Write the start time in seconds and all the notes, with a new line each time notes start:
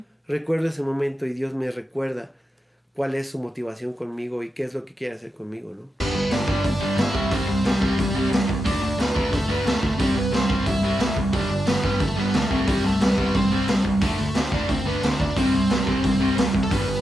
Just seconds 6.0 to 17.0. Already playing: G2 D3
6.00 G3 B3 B4
6.13 G1 G2 D3
6.31 G1 G2 D3 D4 D5, snare, open hi-hat
6.47 G1 G2 D3 G3, kick
6.64 G1 G2 D3 D4 D5, kick, open hi-hat
6.80 G1 G2 D3 G3
6.97 G1 G2 D3 E4, snare, open hi-hat
7.01 E5
7.13 C2 C3 G3 C4, kick
7.30 C2 C3 G3 C4 C5, kick, open hi-hat
7.47 C2 C3 G3
7.64 C2 C3 G3 G4, snare, open hi-hat
7.81 C2 C3 G3 C4, kick
7.97 C2 C3 G3, kick, open hi-hat
8.15 C2 C3 G3 C4
8.31 C2 C3 G3, snare, open hi-hat
8.48 C2 C3 G3, kick
8.65 D2 D3 A3 D4 D5, kick, open hi-hat
8.82 D2 D3 A3
8.98 D2 D3 A3 B3 B4, snare, open hi-hat
9.15 D2 D3 A3 D4, kick
9.31 D2 D3 A3 A4, kick, open hi-hat
9.48 D2 D3 A3 B3 D4 B4
9.65 D2 D3 A3 A4, snare, open hi-hat
9.82 D2 D3 A3, kick
9.98 C2 C3 G3 C4 G4, kick, open hi-hat
10.15 C2 C3 G3 B3 B4
10.32 C2 C3 G3 C4 C5, snare, open hi-hat
10.49 C2 C3 G3 C4, kick
10.66 C2 C3 G3 E4 E5, kick, open hi-hat
10.82 C2 C3 G3 C4
10.99 C2 C3 G3, snare, open hi-hat
11.16 C2 C3 G3, kick
11.33 G1 G2 D3 G3 D4 D5, kick, open hi-hat
11.49 G1 G2 D3
11.66 G1 G2 D3 B3 B4, snare, open hi-hat
11.83 G1 G2 D3 G3, kick
12.00 G1 G2 D3 A3 A4, kick, open hi-hat
12.16 G1 G2 D3 G3 B3 B4
12.33 D2 G2 D3 A3 A4, snare, open hi-hat
12.50 C2 C3 G3 C4, kick
12.67 C2 C3 G3 C4 G4, kick, open hi-hat
12.84 C2 C3 G3 A3 A4
13.00 C2 C3 G3 B3 B4, snare, open hi-hat
13.17 C2 C3 G3 C4, kick
13.35 C2 C3 G3 C4 C5, kick, open hi-hat
13.52 C2 C3 G3 C4
13.68 C2 C3 G3, snare, open hi-hat
13.85 C2 C3 G3, kick
14.01 D2 D3 A3 D4 A4, kick, open hi-hat
14.18 D2 D3 A3
14.35 D2 D3 A3 C4 C5, snare, open hi-hat
14.51 D2 D3 A3 D4 D5, kick
14.68 D2 D3 A3 C4 C5, kick, open hi-hat
14.85 D2 D3 A3 B3 D4 B4
15.02 D2 D3 A3 C4 C5, snare, open hi-hat
15.20 D2 D3 A3 D4 D5, kick
15.36 C2 C3 G3 C4 C5, kick, open hi-hat
15.53 C2 C3 G3
15.70 C2 C3 G3, snare, open hi-hat
15.86 C2 C3 G3 C4, kick
16.03 C2 C3 G3, kick, open hi-hat
16.20 C2 C3 G3 C4
16.37 C2 C3 G3, snare, open hi-hat
16.54 C2 C3 G3, kick
16.63 A4
16.71 G1 G2 D3 G3 B3 B4, kick, open hi-hat
16.88 G1 G2 D3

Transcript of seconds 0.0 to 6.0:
Recuerdo ese momento y Dios me recuerda cuál es su motivación conmigo y qué es lo que quiere hacer conmigo, ¿no?